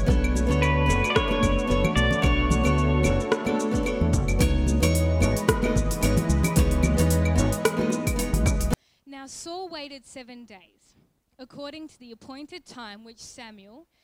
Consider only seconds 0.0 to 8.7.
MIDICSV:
0, 0, Header, 1, 6, 480
1, 0, Start_track
1, 0, Tempo, 540541
1, 66, Time_signature, 4, 2, 24, 8
1, 7760, End_track
2, 0, Start_track
2, 0, Title_t, "Pedal steel guitar"
2, 0, Program_c, 0, 26
2, 551, Note_on_c, 0, 71, 86
2, 979, Note_on_c, 0, 74, 75
2, 985, Note_off_c, 0, 71, 0
2, 1019, Note_off_c, 0, 74, 0
2, 1023, Note_on_c, 0, 73, 98
2, 1733, Note_off_c, 0, 73, 0
2, 1736, Note_on_c, 0, 74, 108
2, 1970, Note_off_c, 0, 74, 0
2, 1974, Note_on_c, 0, 73, 97
2, 3384, Note_off_c, 0, 73, 0
2, 7760, End_track
3, 0, Start_track
3, 0, Title_t, "Analog synth pad"
3, 0, Program_c, 1, 89
3, 0, Note_on_c, 1, 71, 67
3, 0, Note_on_c, 1, 73, 86
3, 69, Note_on_c, 1, 57, 78
3, 69, Note_on_c, 1, 66, 71
3, 70, Note_on_c, 1, 62, 74
3, 1957, Note_off_c, 1, 71, 0
3, 1987, Note_on_c, 1, 69, 77
3, 3870, Note_off_c, 1, 73, 0
3, 3872, Note_off_c, 1, 57, 0
3, 3872, Note_off_c, 1, 62, 0
3, 3872, Note_off_c, 1, 66, 0
3, 3887, Note_off_c, 1, 69, 0
3, 3920, Note_on_c, 1, 75, 74
3, 3921, Note_on_c, 1, 71, 75
3, 3922, Note_on_c, 1, 52, 76
3, 3924, Note_on_c, 1, 56, 83
3, 7718, Note_off_c, 1, 52, 0
3, 7718, Note_off_c, 1, 71, 0
3, 7718, Note_off_c, 1, 75, 0
3, 7719, Note_off_c, 1, 56, 0
3, 7760, End_track
4, 0, Start_track
4, 0, Title_t, "Nylon-string guitar"
4, 0, Program_c, 2, 24
4, 57, Note_on_c, 2, 59, 92
4, 66, Note_on_c, 2, 62, 88
4, 80, Note_on_c, 2, 69, 84
4, 88, Note_on_c, 2, 73, 102
4, 402, Note_off_c, 2, 59, 0
4, 407, Note_off_c, 2, 62, 0
4, 413, Note_off_c, 2, 69, 0
4, 415, Note_on_c, 2, 59, 85
4, 418, Note_off_c, 2, 73, 0
4, 429, Note_on_c, 2, 62, 81
4, 439, Note_on_c, 2, 69, 72
4, 449, Note_on_c, 2, 73, 93
4, 749, Note_off_c, 2, 59, 0
4, 756, Note_off_c, 2, 62, 0
4, 760, Note_off_c, 2, 69, 0
4, 763, Note_on_c, 2, 59, 81
4, 765, Note_off_c, 2, 73, 0
4, 773, Note_on_c, 2, 62, 72
4, 786, Note_on_c, 2, 69, 75
4, 792, Note_on_c, 2, 73, 86
4, 884, Note_off_c, 2, 59, 0
4, 889, Note_off_c, 2, 62, 0
4, 895, Note_off_c, 2, 69, 0
4, 898, Note_off_c, 2, 73, 0
4, 1135, Note_on_c, 2, 59, 76
4, 1147, Note_on_c, 2, 62, 66
4, 1159, Note_on_c, 2, 69, 69
4, 1169, Note_on_c, 2, 73, 83
4, 1468, Note_off_c, 2, 59, 0
4, 1474, Note_off_c, 2, 62, 0
4, 1480, Note_off_c, 2, 69, 0
4, 1485, Note_off_c, 2, 73, 0
4, 1486, Note_on_c, 2, 59, 80
4, 1495, Note_on_c, 2, 62, 75
4, 1507, Note_on_c, 2, 69, 74
4, 1519, Note_on_c, 2, 73, 92
4, 1605, Note_off_c, 2, 59, 0
4, 1610, Note_off_c, 2, 62, 0
4, 1616, Note_off_c, 2, 69, 0
4, 1622, Note_off_c, 2, 73, 0
4, 1972, Note_on_c, 2, 59, 93
4, 1978, Note_on_c, 2, 62, 84
4, 1990, Note_on_c, 2, 69, 87
4, 2006, Note_on_c, 2, 73, 100
4, 2319, Note_off_c, 2, 59, 0
4, 2323, Note_off_c, 2, 62, 0
4, 2329, Note_off_c, 2, 69, 0
4, 2336, Note_off_c, 2, 73, 0
4, 2340, Note_on_c, 2, 59, 85
4, 2347, Note_on_c, 2, 62, 82
4, 2363, Note_on_c, 2, 69, 75
4, 2370, Note_on_c, 2, 73, 94
4, 2671, Note_off_c, 2, 59, 0
4, 2674, Note_off_c, 2, 62, 0
4, 2682, Note_off_c, 2, 69, 0
4, 2686, Note_off_c, 2, 73, 0
4, 2691, Note_on_c, 2, 59, 81
4, 2702, Note_on_c, 2, 62, 69
4, 2710, Note_on_c, 2, 69, 75
4, 2719, Note_on_c, 2, 73, 87
4, 2808, Note_off_c, 2, 59, 0
4, 2813, Note_off_c, 2, 62, 0
4, 2817, Note_off_c, 2, 69, 0
4, 2822, Note_off_c, 2, 73, 0
4, 3061, Note_on_c, 2, 59, 70
4, 3070, Note_on_c, 2, 62, 68
4, 3078, Note_on_c, 2, 69, 67
4, 3091, Note_on_c, 2, 74, 79
4, 3283, Note_off_c, 2, 59, 0
4, 3288, Note_off_c, 2, 62, 0
4, 3292, Note_off_c, 2, 69, 0
4, 3297, Note_on_c, 2, 59, 80
4, 3298, Note_off_c, 2, 74, 0
4, 3307, Note_on_c, 2, 62, 73
4, 3318, Note_on_c, 2, 69, 72
4, 3329, Note_on_c, 2, 74, 86
4, 3390, Note_off_c, 2, 59, 0
4, 3395, Note_off_c, 2, 62, 0
4, 3400, Note_off_c, 2, 69, 0
4, 3401, Note_on_c, 2, 59, 79
4, 3405, Note_off_c, 2, 74, 0
4, 3414, Note_on_c, 2, 62, 74
4, 3426, Note_on_c, 2, 69, 75
4, 3439, Note_on_c, 2, 73, 91
4, 3868, Note_off_c, 2, 59, 0
4, 3874, Note_off_c, 2, 62, 0
4, 3880, Note_off_c, 2, 69, 0
4, 3886, Note_off_c, 2, 73, 0
4, 3897, Note_on_c, 2, 59, 94
4, 3908, Note_on_c, 2, 63, 89
4, 3920, Note_on_c, 2, 64, 85
4, 3923, Note_off_c, 2, 64, 0
4, 3926, Note_on_c, 2, 73, 105
4, 4242, Note_off_c, 2, 59, 0
4, 4247, Note_off_c, 2, 63, 0
4, 4256, Note_off_c, 2, 73, 0
4, 4266, Note_on_c, 2, 59, 85
4, 4279, Note_on_c, 2, 63, 77
4, 4286, Note_on_c, 2, 64, 77
4, 4291, Note_off_c, 2, 64, 0
4, 4294, Note_on_c, 2, 73, 92
4, 4594, Note_off_c, 2, 59, 0
4, 4600, Note_off_c, 2, 63, 0
4, 4608, Note_off_c, 2, 73, 0
4, 4620, Note_on_c, 2, 59, 82
4, 4628, Note_on_c, 2, 63, 74
4, 4639, Note_on_c, 2, 64, 76
4, 4645, Note_off_c, 2, 64, 0
4, 4648, Note_on_c, 2, 73, 89
4, 4732, Note_off_c, 2, 59, 0
4, 4736, Note_off_c, 2, 63, 0
4, 4747, Note_off_c, 2, 73, 0
4, 4990, Note_on_c, 2, 59, 76
4, 5001, Note_on_c, 2, 63, 67
4, 5009, Note_on_c, 2, 64, 68
4, 5016, Note_off_c, 2, 64, 0
4, 5020, Note_on_c, 2, 75, 83
4, 5316, Note_off_c, 2, 59, 0
4, 5322, Note_off_c, 2, 63, 0
4, 5331, Note_off_c, 2, 75, 0
4, 5338, Note_on_c, 2, 59, 88
4, 5348, Note_on_c, 2, 63, 76
4, 5363, Note_on_c, 2, 64, 75
4, 5368, Note_off_c, 2, 64, 0
4, 5372, Note_on_c, 2, 73, 90
4, 5451, Note_off_c, 2, 59, 0
4, 5456, Note_off_c, 2, 63, 0
4, 5468, Note_off_c, 2, 73, 0
4, 5824, Note_on_c, 2, 59, 93
4, 5834, Note_on_c, 2, 63, 86
4, 5843, Note_on_c, 2, 64, 82
4, 5854, Note_off_c, 2, 64, 0
4, 5857, Note_on_c, 2, 73, 100
4, 6165, Note_off_c, 2, 59, 0
4, 6171, Note_off_c, 2, 63, 0
4, 6182, Note_off_c, 2, 73, 0
4, 6188, Note_on_c, 2, 59, 86
4, 6197, Note_on_c, 2, 63, 77
4, 6205, Note_on_c, 2, 64, 84
4, 6215, Note_off_c, 2, 64, 0
4, 6219, Note_on_c, 2, 73, 94
4, 6515, Note_off_c, 2, 59, 0
4, 6520, Note_off_c, 2, 63, 0
4, 6530, Note_off_c, 2, 73, 0
4, 6531, Note_on_c, 2, 59, 83
4, 6541, Note_on_c, 2, 63, 73
4, 6554, Note_on_c, 2, 64, 75
4, 6561, Note_off_c, 2, 64, 0
4, 6565, Note_on_c, 2, 73, 85
4, 6648, Note_off_c, 2, 59, 0
4, 6653, Note_off_c, 2, 63, 0
4, 6665, Note_off_c, 2, 73, 0
4, 6896, Note_on_c, 2, 59, 76
4, 6908, Note_on_c, 2, 63, 69
4, 6922, Note_on_c, 2, 64, 64
4, 6931, Note_off_c, 2, 64, 0
4, 6934, Note_on_c, 2, 75, 84
4, 7229, Note_off_c, 2, 59, 0
4, 7235, Note_off_c, 2, 63, 0
4, 7245, Note_on_c, 2, 59, 87
4, 7248, Note_off_c, 2, 75, 0
4, 7257, Note_on_c, 2, 63, 71
4, 7269, Note_on_c, 2, 64, 78
4, 7274, Note_off_c, 2, 64, 0
4, 7278, Note_on_c, 2, 73, 91
4, 7365, Note_off_c, 2, 59, 0
4, 7371, Note_off_c, 2, 63, 0
4, 7381, Note_off_c, 2, 73, 0
4, 7729, Note_on_c, 2, 59, 99
4, 7760, Note_off_c, 2, 59, 0
4, 7760, End_track
5, 0, Start_track
5, 0, Title_t, "Fingered electric bass"
5, 0, Program_c, 3, 33
5, 72, Note_on_c, 3, 35, 95
5, 407, Note_off_c, 3, 35, 0
5, 434, Note_on_c, 3, 38, 86
5, 785, Note_on_c, 3, 30, 84
5, 798, Note_off_c, 3, 38, 0
5, 896, Note_off_c, 3, 30, 0
5, 1269, Note_on_c, 3, 30, 79
5, 1378, Note_off_c, 3, 30, 0
5, 1509, Note_on_c, 3, 30, 89
5, 1618, Note_off_c, 3, 30, 0
5, 1742, Note_on_c, 3, 35, 89
5, 1855, Note_off_c, 3, 35, 0
5, 1985, Note_on_c, 3, 35, 92
5, 2323, Note_off_c, 3, 35, 0
5, 2359, Note_on_c, 3, 38, 87
5, 2706, Note_on_c, 3, 30, 81
5, 2720, Note_off_c, 3, 38, 0
5, 2817, Note_off_c, 3, 30, 0
5, 3561, Note_on_c, 3, 40, 75
5, 3669, Note_on_c, 3, 30, 100
5, 3683, Note_off_c, 3, 40, 0
5, 3778, Note_off_c, 3, 30, 0
5, 3799, Note_on_c, 3, 30, 83
5, 3889, Note_off_c, 3, 30, 0
5, 3911, Note_on_c, 3, 37, 93
5, 4246, Note_off_c, 3, 37, 0
5, 4282, Note_on_c, 3, 40, 90
5, 4628, Note_on_c, 3, 32, 77
5, 4642, Note_off_c, 3, 40, 0
5, 4738, Note_off_c, 3, 32, 0
5, 5112, Note_on_c, 3, 32, 77
5, 5219, Note_off_c, 3, 32, 0
5, 5354, Note_on_c, 3, 32, 94
5, 5460, Note_off_c, 3, 32, 0
5, 5586, Note_on_c, 3, 37, 94
5, 5696, Note_off_c, 3, 37, 0
5, 5835, Note_on_c, 3, 37, 91
5, 6168, Note_off_c, 3, 37, 0
5, 6204, Note_on_c, 3, 40, 92
5, 6550, Note_on_c, 3, 32, 83
5, 6563, Note_off_c, 3, 40, 0
5, 6658, Note_off_c, 3, 32, 0
5, 7396, Note_on_c, 3, 32, 95
5, 7509, Note_off_c, 3, 32, 0
5, 7509, Note_on_c, 3, 37, 86
5, 7618, Note_off_c, 3, 37, 0
5, 7634, Note_on_c, 3, 35, 82
5, 7726, Note_off_c, 3, 35, 0
5, 7760, End_track
6, 0, Start_track
6, 0, Title_t, "Drums"
6, 72, Note_on_c, 9, 36, 102
6, 94, Note_on_c, 9, 82, 30
6, 161, Note_off_c, 9, 36, 0
6, 183, Note_off_c, 9, 82, 0
6, 215, Note_on_c, 9, 75, 80
6, 304, Note_off_c, 9, 75, 0
6, 313, Note_on_c, 9, 63, 75
6, 324, Note_on_c, 9, 82, 70
6, 402, Note_off_c, 9, 63, 0
6, 413, Note_off_c, 9, 82, 0
6, 459, Note_on_c, 9, 82, 43
6, 548, Note_off_c, 9, 82, 0
6, 558, Note_on_c, 9, 75, 75
6, 566, Note_on_c, 9, 82, 28
6, 647, Note_off_c, 9, 75, 0
6, 654, Note_off_c, 9, 82, 0
6, 800, Note_on_c, 9, 82, 70
6, 889, Note_off_c, 9, 82, 0
6, 926, Note_on_c, 9, 75, 79
6, 933, Note_on_c, 9, 82, 40
6, 1015, Note_off_c, 9, 75, 0
6, 1022, Note_off_c, 9, 82, 0
6, 1029, Note_on_c, 9, 37, 79
6, 1030, Note_on_c, 9, 36, 96
6, 1037, Note_on_c, 9, 82, 31
6, 1118, Note_off_c, 9, 37, 0
6, 1119, Note_off_c, 9, 36, 0
6, 1125, Note_off_c, 9, 82, 0
6, 1162, Note_on_c, 9, 63, 81
6, 1251, Note_off_c, 9, 63, 0
6, 1267, Note_on_c, 9, 36, 57
6, 1268, Note_on_c, 9, 75, 76
6, 1275, Note_on_c, 9, 82, 62
6, 1356, Note_off_c, 9, 36, 0
6, 1357, Note_off_c, 9, 75, 0
6, 1364, Note_off_c, 9, 82, 0
6, 1408, Note_on_c, 9, 82, 41
6, 1497, Note_off_c, 9, 82, 0
6, 1516, Note_on_c, 9, 82, 32
6, 1605, Note_off_c, 9, 82, 0
6, 1633, Note_on_c, 9, 63, 59
6, 1636, Note_on_c, 9, 64, 79
6, 1639, Note_on_c, 9, 75, 83
6, 1722, Note_off_c, 9, 63, 0
6, 1725, Note_off_c, 9, 64, 0
6, 1728, Note_off_c, 9, 75, 0
6, 1750, Note_on_c, 9, 82, 74
6, 1839, Note_off_c, 9, 82, 0
6, 1870, Note_on_c, 9, 64, 81
6, 1885, Note_on_c, 9, 82, 42
6, 1958, Note_off_c, 9, 64, 0
6, 1974, Note_off_c, 9, 82, 0
6, 1983, Note_on_c, 9, 75, 78
6, 1986, Note_on_c, 9, 36, 104
6, 1991, Note_on_c, 9, 82, 31
6, 2072, Note_off_c, 9, 75, 0
6, 2075, Note_off_c, 9, 36, 0
6, 2079, Note_off_c, 9, 82, 0
6, 2223, Note_on_c, 9, 64, 78
6, 2225, Note_on_c, 9, 63, 83
6, 2233, Note_on_c, 9, 82, 74
6, 2312, Note_off_c, 9, 64, 0
6, 2314, Note_off_c, 9, 63, 0
6, 2322, Note_off_c, 9, 82, 0
6, 2353, Note_on_c, 9, 75, 76
6, 2361, Note_on_c, 9, 82, 44
6, 2442, Note_off_c, 9, 75, 0
6, 2449, Note_off_c, 9, 82, 0
6, 2470, Note_on_c, 9, 82, 30
6, 2559, Note_off_c, 9, 82, 0
6, 2701, Note_on_c, 9, 75, 82
6, 2708, Note_on_c, 9, 82, 70
6, 2789, Note_off_c, 9, 75, 0
6, 2797, Note_off_c, 9, 82, 0
6, 2844, Note_on_c, 9, 82, 39
6, 2933, Note_off_c, 9, 82, 0
6, 2946, Note_on_c, 9, 37, 73
6, 2953, Note_on_c, 9, 82, 31
6, 3035, Note_off_c, 9, 37, 0
6, 3042, Note_off_c, 9, 82, 0
6, 3075, Note_on_c, 9, 63, 81
6, 3078, Note_on_c, 9, 75, 77
6, 3164, Note_off_c, 9, 63, 0
6, 3167, Note_off_c, 9, 75, 0
6, 3195, Note_on_c, 9, 82, 66
6, 3284, Note_off_c, 9, 82, 0
6, 3320, Note_on_c, 9, 36, 53
6, 3330, Note_on_c, 9, 82, 41
6, 3408, Note_off_c, 9, 36, 0
6, 3418, Note_off_c, 9, 82, 0
6, 3429, Note_on_c, 9, 75, 79
6, 3436, Note_on_c, 9, 82, 31
6, 3518, Note_off_c, 9, 75, 0
6, 3525, Note_off_c, 9, 82, 0
6, 3563, Note_on_c, 9, 63, 62
6, 3651, Note_off_c, 9, 63, 0
6, 3670, Note_on_c, 9, 36, 91
6, 3673, Note_on_c, 9, 82, 71
6, 3758, Note_off_c, 9, 36, 0
6, 3762, Note_off_c, 9, 82, 0
6, 3803, Note_on_c, 9, 75, 76
6, 3810, Note_on_c, 9, 82, 42
6, 3892, Note_off_c, 9, 75, 0
6, 3899, Note_off_c, 9, 82, 0
6, 3912, Note_on_c, 9, 36, 113
6, 3912, Note_on_c, 9, 46, 59
6, 3912, Note_on_c, 9, 75, 79
6, 3919, Note_on_c, 9, 82, 34
6, 4000, Note_off_c, 9, 36, 0
6, 4001, Note_off_c, 9, 46, 0
6, 4001, Note_off_c, 9, 75, 0
6, 4008, Note_off_c, 9, 82, 0
6, 4144, Note_on_c, 9, 63, 81
6, 4155, Note_on_c, 9, 82, 76
6, 4233, Note_off_c, 9, 63, 0
6, 4244, Note_off_c, 9, 82, 0
6, 4286, Note_on_c, 9, 46, 47
6, 4286, Note_on_c, 9, 75, 81
6, 4294, Note_on_c, 9, 82, 46
6, 4375, Note_off_c, 9, 46, 0
6, 4375, Note_off_c, 9, 75, 0
6, 4382, Note_off_c, 9, 82, 0
6, 4396, Note_on_c, 9, 46, 57
6, 4403, Note_on_c, 9, 82, 33
6, 4484, Note_off_c, 9, 46, 0
6, 4492, Note_off_c, 9, 82, 0
6, 4634, Note_on_c, 9, 75, 76
6, 4641, Note_on_c, 9, 82, 78
6, 4723, Note_off_c, 9, 75, 0
6, 4730, Note_off_c, 9, 82, 0
6, 4765, Note_on_c, 9, 46, 45
6, 4772, Note_on_c, 9, 82, 47
6, 4854, Note_off_c, 9, 46, 0
6, 4861, Note_off_c, 9, 82, 0
6, 4864, Note_on_c, 9, 60, 52
6, 4871, Note_on_c, 9, 36, 102
6, 4872, Note_on_c, 9, 37, 85
6, 4872, Note_on_c, 9, 46, 55
6, 4880, Note_on_c, 9, 82, 34
6, 4953, Note_off_c, 9, 60, 0
6, 4960, Note_off_c, 9, 36, 0
6, 4961, Note_off_c, 9, 37, 0
6, 4961, Note_off_c, 9, 46, 0
6, 4968, Note_off_c, 9, 82, 0
6, 4997, Note_on_c, 9, 63, 86
6, 5006, Note_on_c, 9, 75, 78
6, 5086, Note_off_c, 9, 63, 0
6, 5095, Note_off_c, 9, 75, 0
6, 5112, Note_on_c, 9, 36, 60
6, 5123, Note_on_c, 9, 82, 76
6, 5201, Note_off_c, 9, 36, 0
6, 5212, Note_off_c, 9, 82, 0
6, 5247, Note_on_c, 9, 46, 47
6, 5248, Note_on_c, 9, 60, 40
6, 5254, Note_on_c, 9, 82, 45
6, 5336, Note_off_c, 9, 46, 0
6, 5337, Note_off_c, 9, 60, 0
6, 5343, Note_off_c, 9, 82, 0
6, 5351, Note_on_c, 9, 46, 59
6, 5351, Note_on_c, 9, 75, 73
6, 5358, Note_on_c, 9, 82, 34
6, 5440, Note_off_c, 9, 46, 0
6, 5440, Note_off_c, 9, 75, 0
6, 5447, Note_off_c, 9, 82, 0
6, 5475, Note_on_c, 9, 63, 68
6, 5476, Note_on_c, 9, 64, 93
6, 5477, Note_on_c, 9, 60, 36
6, 5482, Note_on_c, 9, 46, 33
6, 5563, Note_off_c, 9, 63, 0
6, 5565, Note_off_c, 9, 64, 0
6, 5566, Note_off_c, 9, 60, 0
6, 5571, Note_off_c, 9, 46, 0
6, 5592, Note_on_c, 9, 82, 80
6, 5681, Note_off_c, 9, 82, 0
6, 5711, Note_on_c, 9, 60, 45
6, 5714, Note_on_c, 9, 64, 96
6, 5722, Note_on_c, 9, 46, 48
6, 5722, Note_on_c, 9, 75, 79
6, 5729, Note_on_c, 9, 82, 46
6, 5800, Note_off_c, 9, 60, 0
6, 5803, Note_off_c, 9, 64, 0
6, 5811, Note_off_c, 9, 46, 0
6, 5811, Note_off_c, 9, 75, 0
6, 5818, Note_off_c, 9, 82, 0
6, 5824, Note_on_c, 9, 46, 61
6, 5832, Note_on_c, 9, 82, 35
6, 5833, Note_on_c, 9, 36, 115
6, 5913, Note_off_c, 9, 46, 0
6, 5920, Note_off_c, 9, 82, 0
6, 5922, Note_off_c, 9, 36, 0
6, 5960, Note_on_c, 9, 46, 29
6, 6049, Note_off_c, 9, 46, 0
6, 6062, Note_on_c, 9, 60, 64
6, 6066, Note_on_c, 9, 63, 100
6, 6067, Note_on_c, 9, 75, 76
6, 6069, Note_on_c, 9, 64, 91
6, 6074, Note_on_c, 9, 82, 79
6, 6151, Note_off_c, 9, 60, 0
6, 6154, Note_off_c, 9, 63, 0
6, 6156, Note_off_c, 9, 75, 0
6, 6158, Note_off_c, 9, 64, 0
6, 6163, Note_off_c, 9, 82, 0
6, 6201, Note_on_c, 9, 46, 45
6, 6208, Note_on_c, 9, 82, 48
6, 6290, Note_off_c, 9, 46, 0
6, 6297, Note_off_c, 9, 82, 0
6, 6308, Note_on_c, 9, 46, 57
6, 6316, Note_on_c, 9, 82, 32
6, 6397, Note_off_c, 9, 46, 0
6, 6404, Note_off_c, 9, 82, 0
6, 6441, Note_on_c, 9, 75, 69
6, 6530, Note_off_c, 9, 75, 0
6, 6555, Note_on_c, 9, 82, 88
6, 6643, Note_off_c, 9, 82, 0
6, 6682, Note_on_c, 9, 46, 46
6, 6689, Note_on_c, 9, 82, 45
6, 6770, Note_off_c, 9, 46, 0
6, 6778, Note_off_c, 9, 82, 0
6, 6795, Note_on_c, 9, 37, 81
6, 6795, Note_on_c, 9, 46, 56
6, 6795, Note_on_c, 9, 75, 74
6, 6802, Note_on_c, 9, 82, 35
6, 6884, Note_off_c, 9, 37, 0
6, 6884, Note_off_c, 9, 46, 0
6, 6884, Note_off_c, 9, 75, 0
6, 6891, Note_off_c, 9, 82, 0
6, 6917, Note_on_c, 9, 63, 90
6, 7006, Note_off_c, 9, 63, 0
6, 7016, Note_on_c, 9, 60, 57
6, 7035, Note_on_c, 9, 82, 74
6, 7104, Note_off_c, 9, 60, 0
6, 7124, Note_off_c, 9, 82, 0
6, 7164, Note_on_c, 9, 36, 65
6, 7166, Note_on_c, 9, 46, 46
6, 7166, Note_on_c, 9, 75, 75
6, 7173, Note_on_c, 9, 82, 44
6, 7253, Note_off_c, 9, 36, 0
6, 7254, Note_off_c, 9, 46, 0
6, 7254, Note_off_c, 9, 75, 0
6, 7262, Note_off_c, 9, 82, 0
6, 7272, Note_on_c, 9, 46, 57
6, 7279, Note_on_c, 9, 82, 34
6, 7361, Note_off_c, 9, 46, 0
6, 7368, Note_off_c, 9, 82, 0
6, 7402, Note_on_c, 9, 63, 69
6, 7405, Note_on_c, 9, 46, 32
6, 7491, Note_off_c, 9, 63, 0
6, 7493, Note_off_c, 9, 46, 0
6, 7511, Note_on_c, 9, 36, 109
6, 7512, Note_on_c, 9, 75, 73
6, 7519, Note_on_c, 9, 82, 87
6, 7600, Note_off_c, 9, 36, 0
6, 7601, Note_off_c, 9, 75, 0
6, 7608, Note_off_c, 9, 82, 0
6, 7643, Note_on_c, 9, 46, 44
6, 7650, Note_on_c, 9, 82, 46
6, 7731, Note_off_c, 9, 46, 0
6, 7739, Note_off_c, 9, 82, 0
6, 7760, End_track
0, 0, End_of_file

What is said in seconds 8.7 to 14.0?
Now Saul waited seven days, according to the appointed time which Samuel